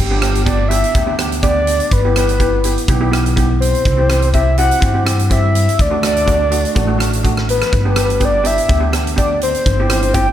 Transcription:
Already playing: G1
0.05 G4
0.10 B3 D4 G4
0.21 B3 D4 G4, cross-stick, closed hi-hat
0.27 G4
0.35 G4, closed hi-hat
0.45 B3 D4 G4 D5, kick, closed hi-hat
0.69 B3 D4 G4 E5, closed hi-hat
0.84 closed hi-hat
0.95 D2 B3 D4 G4, kick, closed hi-hat
1.06 B3 D4 G4
1.18 B3 D4 G4, cross-stick, closed hi-hat
1.32 closed hi-hat
1.43 B3 D4 G4 D5, kick, closed hi-hat
1.67 closed hi-hat
1.80 closed hi-hat
1.91 G1 B4, kick, closed hi-hat
2.05 B3 E4 G4
2.16 B3 E4 G4 B4, cross-stick, closed hi-hat
2.29 closed hi-hat
2.40 B3 E4 G4, kick, closed hi-hat
2.64 B3 E4 G4, closed hi-hat
2.78 closed hi-hat
2.88 B1 B3 E4 G4, kick, closed hi-hat
3.01 B3 E4 G4
3.11 B3 E4 G4, cross-stick, closed hi-hat
3.26 closed hi-hat
3.36 B3 E4 G4, kick, closed hi-hat
3.60 C5, closed hi-hat
3.75 closed hi-hat
3.85 C2, kick, closed hi-hat
3.97 C4 E4 G4
4.10 C4 E4 G4, cross-stick, closed hi-hat
4.22 closed hi-hat
4.34 C4 E4 G4 E5, kick, closed hi-hat
4.58 C4 E4 G4 F#5, closed hi-hat
4.71 closed hi-hat
4.81 G2 C4 E4 G4, kick, closed hi-hat
4.94 C4 E4 G4
5.05 C4 E4 G4, cross-stick, closed hi-hat
5.19 closed hi-hat
5.30 C4 E4 G4 E5, kick, closed hi-hat
5.55 closed hi-hat
5.69 closed hi-hat
5.79 D2 D5, kick, closed hi-hat
5.90 A3 D4 F#4
6.03 A3 D4 F#4 D5, cross-stick, closed hi-hat
6.17 closed hi-hat
6.26 A3 D4 F#4, kick, closed hi-hat
6.51 A3 D4 F#4, closed hi-hat
6.65 closed hi-hat
6.75 A1 A3 D4 F#4, kick, closed hi-hat
6.87 A3 D4 F#4
6.98 A3 D4 F#4, cross-stick, closed hi-hat
7.13 closed hi-hat
7.23 A3 D4 F#4, kick, closed hi-hat
7.37 cross-stick
7.49 B4, closed hi-hat
7.57 B4
7.62 B4, cross-stick, closed hi-hat
7.71 G1 B4, kick, closed hi-hat
7.80 B4
7.85 B3 D4 G4 B4
7.94 B3 D4 G4 B4, cross-stick, closed hi-hat
8.04 B4
8.10 B4, closed hi-hat
8.20 B3 D4 G4, kick, closed hi-hat
8.25 D5
8.43 B3 D4 G4 E5, closed hi-hat
8.58 closed hi-hat
8.69 D2 B3 D4 G4, kick, closed hi-hat
8.80 B3 D4 G4
8.92 B3 D4 G4, cross-stick, closed hi-hat
9.07 closed hi-hat
9.16 B3 D4 G4 D5, kick, closed hi-hat
9.41 C5, closed hi-hat
9.51 C5, closed hi-hat
9.58 C5
9.64 G1 C5, kick, closed hi-hat
9.72 C5
9.79 C4 E4 G4 C5
9.87 C4 E4 G4 C5, cross-stick, closed hi-hat
9.95 C5
10.02 C5, closed hi-hat
10.14 C4 E4 G4 G5, kick, closed hi-hat

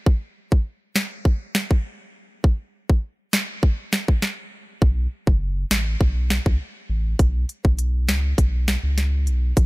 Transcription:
0.06 kick
0.52 kick
0.96 snare
1.25 kick
1.55 snare
1.71 kick
2.44 kick
2.90 kick
3.33 snare
3.63 kick
3.93 snare
4.08 kick
4.22 snare
4.82 B1, kick
5.27 F#1, kick
5.71 A1, snare
6.01 B1, kick
6.30 snare
6.46 C#2, kick
6.90 A1
7.19 B1, kick, closed hi-hat
7.49 closed hi-hat
7.65 B1, kick
7.79 closed hi-hat
8.08 C#2, snare, closed hi-hat
8.38 B1, kick, closed hi-hat
8.68 snare, closed hi-hat
8.84 C#2
8.98 snare, closed hi-hat
9.27 B1, closed hi-hat
9.57 A1, kick, closed hi-hat

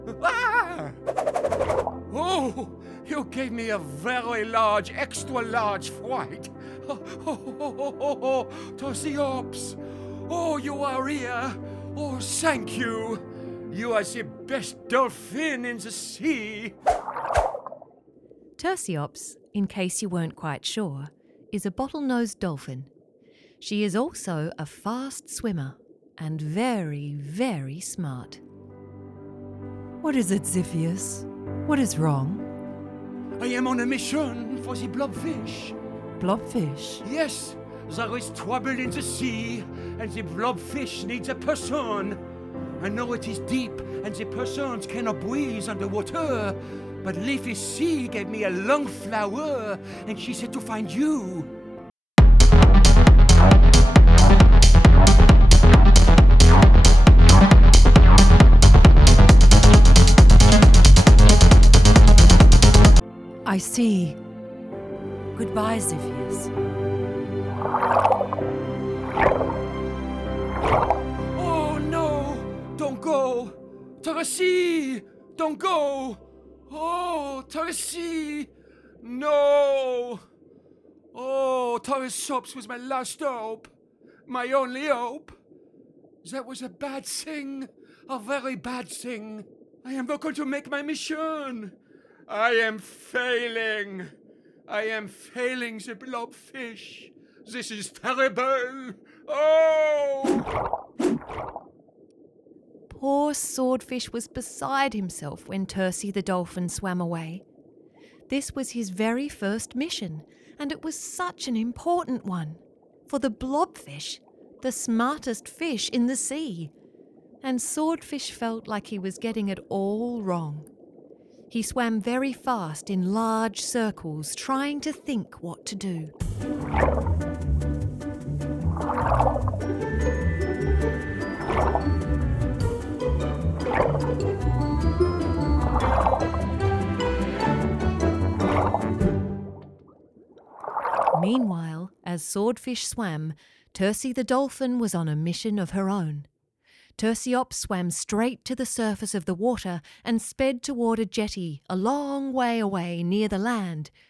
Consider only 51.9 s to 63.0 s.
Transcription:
52.18 E2, kick
52.40 E1 E2, open hi-hat
52.52 E1 E2
52.62 G2, kick
52.74 G3
52.85 E1 E2, open hi-hat
52.96 E2
53.07 kick
53.19 E1 E2
53.29 E1 E2, open hi-hat
53.41 G2
53.51 G3, kick
53.63 E2
53.73 F#1 E2, open hi-hat
53.96 E2, kick
54.07 E2
54.18 E1 G2, open hi-hat
54.30 E1 G3
54.40 E2, kick
54.52 E2
54.62 E1, open hi-hat
54.74 E2
54.85 E2, kick
54.96 E1 G2
55.07 G1 G3, open hi-hat
55.19 D1 E2
55.29 E2, kick
55.41 D1
55.51 E1 E2, open hi-hat
55.63 E1 E2
55.74 G2, kick
55.85 G3
55.96 E1 E2, open hi-hat
56.07 E1 E2
56.18 kick
56.30 E2
56.40 E1 E2, open hi-hat
56.52 G2
56.62 G3, kick
56.74 E1 E2
56.85 E1 E2, open hi-hat
57.07 E2, kick
57.19 E2
57.29 F#1 G2, open hi-hat
57.41 G3
57.51 E2, kick
57.63 E2
57.74 E1, open hi-hat
57.85 E1 E2
57.96 E2, kick
58.07 G2
58.18 E1 G3, open hi-hat
58.30 E2
58.40 E2, kick
58.52 E1
58.62 G1 G2, open hi-hat
58.74 D1 D2
58.85 D2, kick
58.96 D1 D2
59.07 E1 E2, open hi-hat
59.19 E1 G2
59.29 kick, closed hi-hat
59.41 F2, closed hi-hat
59.51 F1 G#2, open hi-hat
59.63 F1 G#2, closed hi-hat
59.74 G#3, kick, closed hi-hat
59.85 F2, closed hi-hat
59.96 F1 F2, open hi-hat
60.07 closed hi-hat
60.18 F2, kick, closed hi-hat
60.30 F1 G#2, closed hi-hat
60.40 F1 G#2, open hi-hat
60.52 G#3, closed hi-hat
60.62 F2, kick, closed hi-hat
60.74 F2, closed hi-hat
60.85 G1, open hi-hat
60.96 F2, closed hi-hat
61.07 G#2, kick, closed hi-hat
61.19 G#2, closed hi-hat
61.29 F1 G#3, open hi-hat
61.41 F1 F2, closed hi-hat
61.51 F2, kick, closed hi-hat
61.63 closed hi-hat
61.74 F1 F2, open hi-hat
61.85 G#2, closed hi-hat
61.96 G#2, kick, closed hi-hat
62.07 F1 G#3, closed hi-hat
62.18 G#1 F2, open hi-hat
62.30 D#1 F2, closed hi-hat
62.40 kick, closed hi-hat
62.52 D#1 F2, closed hi-hat
62.62 F1 G#2, open hi-hat
62.74 F1 G#2, closed hi-hat
62.85 G#3, kick, closed hi-hat
62.96 F2, closed hi-hat

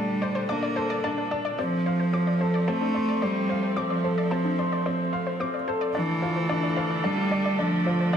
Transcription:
Already playing: A#2 D3 G3 D4 A4 D5 A5
0.22 C5 D5
0.35 C5
0.49 A#3 D4 D6
0.63 D5
0.76 A4 C5
0.90 D5
1.04 D4 A5
1.18 D4
1.31 D5 A5
1.45 D5
1.59 F3 A3 C4 D5
1.86 C5 F5
2.00 C5
2.13 C4 D6
2.27 D5
2.41 A4 C5
2.54 D5
2.68 A3 C4 A5
2.81 D4
2.94 D5 C6
3.08 D5
3.22 G3 C4 D5
3.49 C5 F5
3.63 C5
3.76 F3 C4 D6
3.90 D5
4.04 A4 C5
4.18 D5
4.31 C4 A5
4.45 D4
4.58 D5 C6
4.72 D5
4.86 C4 D5
5.13 C5 F5
5.27 C5
5.40 C4 D6
5.54 D5
5.68 A4 C5
5.81 D5
5.95 D3 E3 A3 D4 A4 D5
6.22 D2 F4 C5
6.36 C5
6.49 D4 D6
6.63 D5
6.76 D1 C5 F5
6.90 D5
7.04 G3 D4 A5
7.18 D4
7.31 D2 D5
7.45 D5
7.59 F3 D4 D5
7.86 D2 F4 C5
8.00 C5
8.12 D4 G4

